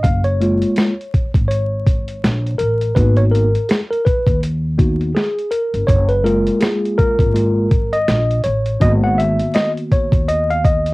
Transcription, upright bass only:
0, 0, Header, 1, 2, 480
1, 0, Start_track
1, 0, Key_signature, 6, "major"
1, 0, Tempo, 731707
1, 25, Time_signature, 4, 2, 24, 8
1, 7171, End_track
2, 0, Start_track
2, 0, Title_t, "Upright bass"
2, 0, Program_c, 0, 32
2, 26, Note_on_c, 0, 30, 102
2, 407, Note_off_c, 0, 30, 0
2, 884, Note_on_c, 0, 32, 88
2, 1437, Note_off_c, 0, 32, 0
2, 1467, Note_on_c, 0, 34, 105
2, 1657, Note_off_c, 0, 34, 0
2, 1708, Note_on_c, 0, 33, 86
2, 1898, Note_off_c, 0, 33, 0
2, 1943, Note_on_c, 0, 32, 108
2, 2326, Note_off_c, 0, 32, 0
2, 2802, Note_on_c, 0, 39, 93
2, 3356, Note_off_c, 0, 39, 0
2, 3765, Note_on_c, 0, 31, 81
2, 3843, Note_off_c, 0, 31, 0
2, 3864, Note_on_c, 0, 30, 117
2, 4246, Note_off_c, 0, 30, 0
2, 4719, Note_on_c, 0, 32, 90
2, 5275, Note_off_c, 0, 32, 0
2, 5304, Note_on_c, 0, 34, 105
2, 5495, Note_off_c, 0, 34, 0
2, 5547, Note_on_c, 0, 33, 99
2, 5737, Note_off_c, 0, 33, 0
2, 5781, Note_on_c, 0, 32, 115
2, 6164, Note_off_c, 0, 32, 0
2, 6640, Note_on_c, 0, 39, 83
2, 7171, Note_off_c, 0, 39, 0
2, 7171, End_track
0, 0, End_of_file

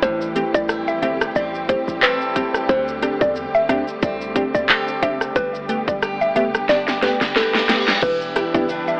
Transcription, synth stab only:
0, 0, Header, 1, 2, 480
1, 0, Start_track
1, 0, Tempo, 666667
1, 18, Time_signature, 4, 2, 24, 8
1, 6479, End_track
2, 0, Start_track
2, 0, Title_t, "Synth stab"
2, 0, Program_c, 0, 62
2, 256, Note_on_c, 0, 57, 78
2, 258, Note_on_c, 0, 60, 71
2, 260, Note_on_c, 0, 67, 89
2, 365, Note_off_c, 0, 57, 0
2, 366, Note_off_c, 0, 60, 0
2, 366, Note_off_c, 0, 67, 0
2, 736, Note_on_c, 0, 57, 78
2, 738, Note_on_c, 0, 60, 73
2, 740, Note_on_c, 0, 67, 86
2, 845, Note_off_c, 0, 57, 0
2, 846, Note_off_c, 0, 60, 0
2, 847, Note_off_c, 0, 67, 0
2, 1216, Note_on_c, 0, 57, 80
2, 1218, Note_on_c, 0, 60, 70
2, 1220, Note_on_c, 0, 67, 82
2, 1325, Note_off_c, 0, 57, 0
2, 1326, Note_off_c, 0, 60, 0
2, 1327, Note_off_c, 0, 67, 0
2, 1697, Note_on_c, 0, 57, 81
2, 1698, Note_on_c, 0, 60, 74
2, 1700, Note_on_c, 0, 67, 85
2, 1805, Note_off_c, 0, 57, 0
2, 1806, Note_off_c, 0, 60, 0
2, 1807, Note_off_c, 0, 67, 0
2, 2176, Note_on_c, 0, 60, 76
2, 2178, Note_on_c, 0, 62, 74
2, 2180, Note_on_c, 0, 67, 88
2, 2285, Note_off_c, 0, 60, 0
2, 2286, Note_off_c, 0, 62, 0
2, 2287, Note_off_c, 0, 67, 0
2, 2657, Note_on_c, 0, 60, 75
2, 2659, Note_on_c, 0, 62, 71
2, 2660, Note_on_c, 0, 67, 88
2, 2765, Note_off_c, 0, 60, 0
2, 2766, Note_off_c, 0, 62, 0
2, 2767, Note_off_c, 0, 67, 0
2, 3136, Note_on_c, 0, 60, 77
2, 3139, Note_on_c, 0, 62, 69
2, 3140, Note_on_c, 0, 67, 86
2, 3245, Note_off_c, 0, 60, 0
2, 3246, Note_off_c, 0, 62, 0
2, 3247, Note_off_c, 0, 67, 0
2, 3617, Note_on_c, 0, 60, 80
2, 3619, Note_on_c, 0, 62, 69
2, 3620, Note_on_c, 0, 67, 87
2, 3725, Note_off_c, 0, 60, 0
2, 3726, Note_off_c, 0, 62, 0
2, 3727, Note_off_c, 0, 67, 0
2, 4096, Note_on_c, 0, 57, 77
2, 4098, Note_on_c, 0, 59, 73
2, 4100, Note_on_c, 0, 67, 88
2, 4205, Note_off_c, 0, 57, 0
2, 4206, Note_off_c, 0, 59, 0
2, 4207, Note_off_c, 0, 67, 0
2, 4576, Note_on_c, 0, 57, 77
2, 4578, Note_on_c, 0, 59, 72
2, 4580, Note_on_c, 0, 67, 84
2, 4685, Note_off_c, 0, 57, 0
2, 4686, Note_off_c, 0, 59, 0
2, 4687, Note_off_c, 0, 67, 0
2, 5057, Note_on_c, 0, 57, 80
2, 5059, Note_on_c, 0, 59, 68
2, 5060, Note_on_c, 0, 67, 86
2, 5165, Note_off_c, 0, 57, 0
2, 5166, Note_off_c, 0, 59, 0
2, 5167, Note_off_c, 0, 67, 0
2, 5537, Note_on_c, 0, 57, 78
2, 5538, Note_on_c, 0, 59, 76
2, 5540, Note_on_c, 0, 67, 85
2, 5645, Note_off_c, 0, 57, 0
2, 5646, Note_off_c, 0, 59, 0
2, 5647, Note_off_c, 0, 67, 0
2, 6017, Note_on_c, 0, 64, 79
2, 6020, Note_on_c, 0, 67, 84
2, 6071, Note_off_c, 0, 64, 0
2, 6073, Note_off_c, 0, 67, 0
2, 6151, Note_on_c, 0, 59, 75
2, 6152, Note_on_c, 0, 62, 69
2, 6153, Note_on_c, 0, 64, 66
2, 6155, Note_on_c, 0, 67, 78
2, 6236, Note_off_c, 0, 59, 0
2, 6237, Note_off_c, 0, 62, 0
2, 6238, Note_off_c, 0, 64, 0
2, 6238, Note_off_c, 0, 67, 0
2, 6479, End_track
0, 0, End_of_file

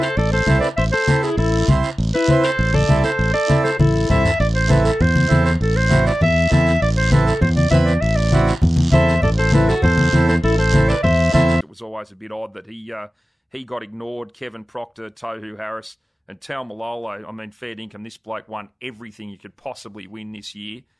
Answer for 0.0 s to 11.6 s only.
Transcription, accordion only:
0, 0, Header, 1, 2, 480
1, 0, Start_track
1, 0, Tempo, 301963
1, 1235, Time_signature, 4, 2, 24, 8
1, 18454, End_track
2, 0, Start_track
2, 0, Title_t, "Accordion"
2, 0, Program_c, 0, 21
2, 751, Note_on_c, 0, 64, 62
2, 752, Note_on_c, 0, 60, 76
2, 757, Note_on_c, 0, 69, 84
2, 1089, Note_off_c, 0, 60, 0
2, 1089, Note_off_c, 0, 64, 0
2, 1092, Note_off_c, 0, 69, 0
2, 1719, Note_on_c, 0, 60, 73
2, 1719, Note_on_c, 0, 64, 66
2, 1724, Note_on_c, 0, 69, 75
2, 2054, Note_off_c, 0, 60, 0
2, 2054, Note_off_c, 0, 64, 0
2, 2056, Note_off_c, 0, 69, 0
2, 2671, Note_on_c, 0, 60, 73
2, 2678, Note_on_c, 0, 64, 64
2, 2685, Note_on_c, 0, 72, 77
2, 3011, Note_off_c, 0, 60, 0
2, 3014, Note_off_c, 0, 64, 0
2, 3017, Note_off_c, 0, 72, 0
2, 3642, Note_on_c, 0, 60, 68
2, 3646, Note_on_c, 0, 64, 66
2, 3659, Note_on_c, 0, 72, 80
2, 3977, Note_off_c, 0, 60, 0
2, 3979, Note_off_c, 0, 64, 0
2, 3985, Note_off_c, 0, 72, 0
2, 4579, Note_on_c, 0, 60, 76
2, 4589, Note_on_c, 0, 64, 68
2, 4595, Note_on_c, 0, 69, 85
2, 4926, Note_off_c, 0, 60, 0
2, 4931, Note_off_c, 0, 64, 0
2, 4934, Note_off_c, 0, 69, 0
2, 5529, Note_on_c, 0, 60, 70
2, 5535, Note_on_c, 0, 64, 64
2, 5540, Note_on_c, 0, 69, 84
2, 5881, Note_off_c, 0, 60, 0
2, 5884, Note_off_c, 0, 64, 0
2, 5886, Note_off_c, 0, 69, 0
2, 6495, Note_on_c, 0, 60, 70
2, 6506, Note_on_c, 0, 64, 69
2, 6513, Note_on_c, 0, 69, 78
2, 6844, Note_off_c, 0, 60, 0
2, 6850, Note_off_c, 0, 64, 0
2, 6853, Note_off_c, 0, 69, 0
2, 7441, Note_on_c, 0, 60, 65
2, 7450, Note_on_c, 0, 64, 64
2, 7459, Note_on_c, 0, 69, 86
2, 7797, Note_off_c, 0, 60, 0
2, 7802, Note_off_c, 0, 64, 0
2, 7806, Note_off_c, 0, 69, 0
2, 8397, Note_on_c, 0, 60, 70
2, 8402, Note_on_c, 0, 64, 69
2, 8414, Note_on_c, 0, 69, 88
2, 8755, Note_off_c, 0, 60, 0
2, 8758, Note_off_c, 0, 64, 0
2, 8763, Note_off_c, 0, 69, 0
2, 9376, Note_on_c, 0, 60, 70
2, 9377, Note_on_c, 0, 64, 62
2, 9390, Note_on_c, 0, 66, 81
2, 9724, Note_off_c, 0, 60, 0
2, 9725, Note_off_c, 0, 64, 0
2, 9731, Note_off_c, 0, 66, 0
2, 10340, Note_on_c, 0, 60, 76
2, 10351, Note_on_c, 0, 64, 73
2, 10352, Note_on_c, 0, 69, 82
2, 10686, Note_off_c, 0, 60, 0
2, 10691, Note_off_c, 0, 64, 0
2, 10692, Note_off_c, 0, 69, 0
2, 11306, Note_on_c, 0, 60, 71
2, 11321, Note_on_c, 0, 64, 65
2, 11325, Note_on_c, 0, 69, 87
2, 11649, Note_off_c, 0, 60, 0
2, 11656, Note_off_c, 0, 64, 0
2, 11658, Note_off_c, 0, 69, 0
2, 12255, Note_on_c, 0, 60, 70
2, 12259, Note_on_c, 0, 64, 69
2, 12267, Note_on_c, 0, 71, 87
2, 12603, Note_off_c, 0, 60, 0
2, 12605, Note_off_c, 0, 64, 0
2, 12609, Note_off_c, 0, 71, 0
2, 13228, Note_on_c, 0, 60, 73
2, 13232, Note_on_c, 0, 64, 66
2, 13234, Note_on_c, 0, 66, 84
2, 13569, Note_off_c, 0, 60, 0
2, 13571, Note_off_c, 0, 64, 0
2, 13572, Note_off_c, 0, 66, 0
2, 14187, Note_on_c, 0, 60, 74
2, 14187, Note_on_c, 0, 64, 69
2, 14200, Note_on_c, 0, 69, 83
2, 14528, Note_off_c, 0, 60, 0
2, 14528, Note_off_c, 0, 64, 0
2, 14534, Note_off_c, 0, 69, 0
2, 15139, Note_on_c, 0, 60, 69
2, 15146, Note_on_c, 0, 64, 60
2, 15156, Note_on_c, 0, 69, 81
2, 15484, Note_off_c, 0, 60, 0
2, 15487, Note_off_c, 0, 64, 0
2, 15492, Note_off_c, 0, 69, 0
2, 16101, Note_on_c, 0, 60, 83
2, 16108, Note_on_c, 0, 64, 69
2, 16111, Note_on_c, 0, 69, 84
2, 16444, Note_off_c, 0, 60, 0
2, 16447, Note_off_c, 0, 64, 0
2, 16449, Note_off_c, 0, 69, 0
2, 17058, Note_on_c, 0, 60, 74
2, 17065, Note_on_c, 0, 64, 72
2, 17070, Note_on_c, 0, 69, 75
2, 17402, Note_off_c, 0, 60, 0
2, 17405, Note_off_c, 0, 64, 0
2, 17408, Note_off_c, 0, 69, 0
2, 18000, Note_on_c, 0, 60, 83
2, 18009, Note_on_c, 0, 64, 73
2, 18012, Note_on_c, 0, 69, 83
2, 18352, Note_off_c, 0, 60, 0
2, 18357, Note_off_c, 0, 64, 0
2, 18358, Note_off_c, 0, 69, 0
2, 18454, End_track
0, 0, End_of_file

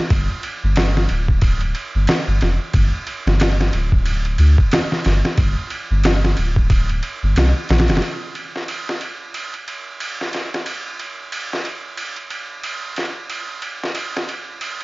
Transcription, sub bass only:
0, 0, Header, 1, 2, 480
1, 0, Start_track
1, 0, Key_signature, -2, "minor"
1, 0, Tempo, 659341
1, 80, Time_signature, 4, 2, 24, 8
1, 10803, End_track
2, 0, Start_track
2, 0, Title_t, "Sub bass"
2, 0, Program_c, 0, 38
2, 77, Note_on_c, 0, 31, 101
2, 202, Note_off_c, 0, 31, 0
2, 463, Note_on_c, 0, 31, 105
2, 782, Note_off_c, 0, 31, 0
2, 802, Note_on_c, 0, 26, 104
2, 1262, Note_off_c, 0, 26, 0
2, 1420, Note_on_c, 0, 31, 91
2, 1507, Note_off_c, 0, 31, 0
2, 1657, Note_on_c, 0, 31, 84
2, 1746, Note_off_c, 0, 31, 0
2, 1757, Note_on_c, 0, 29, 94
2, 1883, Note_off_c, 0, 29, 0
2, 1998, Note_on_c, 0, 31, 94
2, 2123, Note_off_c, 0, 31, 0
2, 2376, Note_on_c, 0, 31, 106
2, 2698, Note_off_c, 0, 31, 0
2, 2718, Note_on_c, 0, 26, 105
2, 3180, Note_off_c, 0, 26, 0
2, 3193, Note_on_c, 0, 38, 103
2, 3321, Note_off_c, 0, 38, 0
2, 3681, Note_on_c, 0, 31, 96
2, 3805, Note_off_c, 0, 31, 0
2, 3916, Note_on_c, 0, 31, 102
2, 4042, Note_off_c, 0, 31, 0
2, 4300, Note_on_c, 0, 31, 109
2, 4620, Note_off_c, 0, 31, 0
2, 4644, Note_on_c, 0, 26, 101
2, 5103, Note_off_c, 0, 26, 0
2, 5263, Note_on_c, 0, 31, 90
2, 5349, Note_off_c, 0, 31, 0
2, 5360, Note_on_c, 0, 36, 95
2, 5484, Note_off_c, 0, 36, 0
2, 5603, Note_on_c, 0, 34, 93
2, 5743, Note_on_c, 0, 29, 70
2, 5754, Note_off_c, 0, 34, 0
2, 5829, Note_off_c, 0, 29, 0
2, 10803, End_track
0, 0, End_of_file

